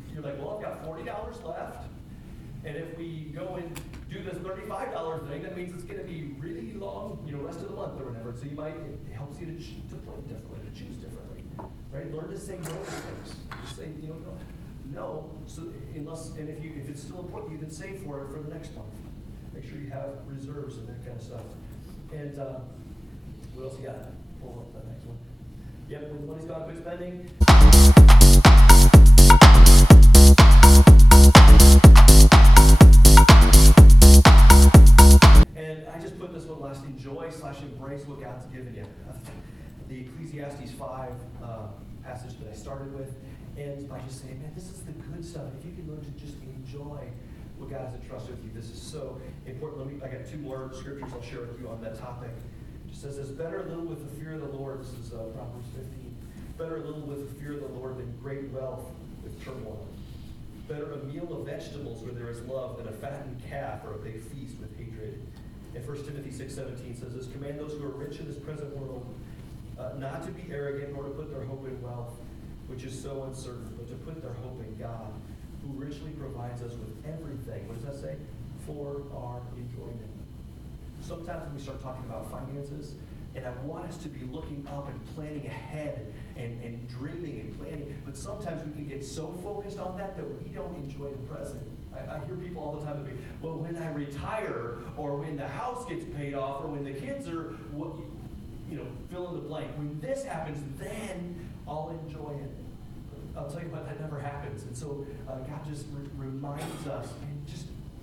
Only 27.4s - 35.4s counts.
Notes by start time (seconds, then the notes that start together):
27.48 kick, clap, closed hi-hat, shaker
27.61 B1, closed hi-hat, shaker
27.73 C#2, open hi-hat, shaker
27.85 closed hi-hat, shaker
27.97 kick, closed hi-hat, shaker
28.09 clap, closed hi-hat, shaker
28.21 F#1, open hi-hat, shaker
28.33 closed hi-hat, shaker
28.45 kick, clap, closed hi-hat, shaker
28.57 closed hi-hat, shaker
28.69 F#1, open hi-hat, high woodblock, shaker
28.82 closed hi-hat, shaker
28.94 kick, closed hi-hat, shaker
29.06 closed hi-hat, shaker
29.18 F#1, open hi-hat, shaker
29.30 closed hi-hat, high woodblock, shaker
29.42 kick, clap, closed hi-hat, shaker
29.54 E1, closed hi-hat, shaker
29.66 F#1, open hi-hat, shaker
29.78 closed hi-hat, shaker
29.90 kick, closed hi-hat, shaker
30.03 closed hi-hat, shaker
30.15 C#2, open hi-hat, shaker
30.27 closed hi-hat, shaker
30.39 kick, clap, closed hi-hat, shaker
30.51 closed hi-hat, shaker
30.63 C#2, open hi-hat, high woodblock, shaker
30.75 closed hi-hat, shaker
30.87 kick, closed hi-hat, shaker
30.99 closed hi-hat, shaker
31.11 C#2, open hi-hat, high woodblock, shaker
31.24 closed hi-hat, shaker
31.36 kick, clap, closed hi-hat, shaker
31.48 B1, closed hi-hat, shaker
31.60 C#2, open hi-hat, shaker
31.72 closed hi-hat, shaker
31.84 kick, closed hi-hat, shaker
31.96 clap, closed hi-hat, shaker
32.08 G#1, open hi-hat, shaker
32.20 closed hi-hat, shaker
32.32 kick, clap, closed hi-hat, shaker
32.45 closed hi-hat, shaker
32.57 G#1, open hi-hat, high woodblock, shaker
32.69 closed hi-hat, shaker
32.81 kick, closed hi-hat, shaker
32.93 closed hi-hat, shaker
33.05 G#1, open hi-hat, shaker
33.17 closed hi-hat, high woodblock, shaker
33.29 kick, clap, closed hi-hat, shaker
33.41 F#1, closed hi-hat, shaker
33.53 G#1, open hi-hat, shaker
33.66 closed hi-hat, shaker
33.78 kick, closed hi-hat, shaker
33.90 closed hi-hat, shaker
34.02 C#2, open hi-hat, shaker
34.14 closed hi-hat, shaker
34.26 kick, clap, closed hi-hat, shaker
34.38 closed hi-hat, shaker
34.50 C#2, open hi-hat, high woodblock, shaker
34.62 closed hi-hat, shaker
34.74 kick, closed hi-hat, shaker
34.86 closed hi-hat, shaker
34.98 C#2, open hi-hat, high woodblock, shaker
35.11 closed hi-hat, shaker
35.23 kick, clap, closed hi-hat, shaker
35.35 B1, closed hi-hat, shaker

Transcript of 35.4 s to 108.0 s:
And I just put this one last, enjoy slash embrace what God's given you. the Ecclesiastes 5 uh, passage that I started with ends by just saying, man, this is the good stuff. If you can learn to just enjoy what God has entrusted with you, this is so important. Let me, I got two more scriptures I'll share with you on that topic. It just says this, better a little with the fear of the Lord. This is uh, Proverbs 15. Better a little with the fear of the Lord than great wealth with turmoil. Better a meal of vegetables where there is love than a fattened calf or a big feast with hatred. And 1 Timothy 6.17 says this, Command those who are rich in this present world uh, not to be arrogant nor to put their hope in wealth, which is so uncertain, but to put their hope in God, who richly provides us with everything. What does that say? For our enjoyment. Sometimes when we start talking about finances, and I want us to be looking up and planning ahead and, and dreaming and planning, but sometimes we can get so focused on that that we don't enjoy the present. I, I hear people all the time that be, well, when I retire, or when the house gets paid off, or when the kids are, what, you know, fill in the blank. When this happens, then I'll enjoy it. I'll tell you what, that never happens. And so uh, God just re- reminds us, and just